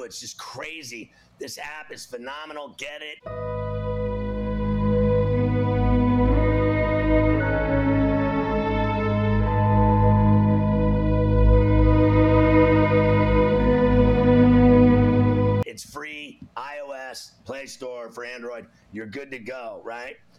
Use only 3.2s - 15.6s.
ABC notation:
X:1
M:4/4
L:1/8
Q:1/4=58
K:G#phr
V:1 name="Harp"
[dd']8 | f'4 [aa']4- | [aa']2 z2 a'4 |]
V:2 name="Violin section"
B8 | A4 B4- | B8 |]
V:3 name="Cello section"
z2 G,2 B,2 D2 | C2 G,4- G, z | D4 B,4 |]
V:4 name="Double bass section" clef=bass
G,,,8- | G,,,4 G,,,4- | G,,,8 |]
V:5 name="Synth drone" clef=bass
G,,,8- | G,,,4 G,,,4- | G,,,8 |]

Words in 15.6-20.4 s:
It's free. iOS, Play Store for Android. You're good to go, right?